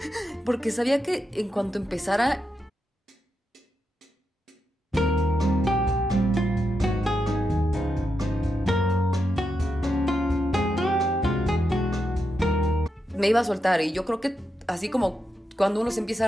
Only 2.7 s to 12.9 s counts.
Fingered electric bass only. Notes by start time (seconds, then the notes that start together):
4.94 D#2
5.64 A#1
5.87 A#1
6.10 A#1
6.80 G#1
7.50 D#2
7.96 G#1
8.66 F#2
9.36 C#2
9.59 C#2
9.82 C#2
10.53 F2
11.23 C2
11.46 E2
11.70 B1
12.39 D#2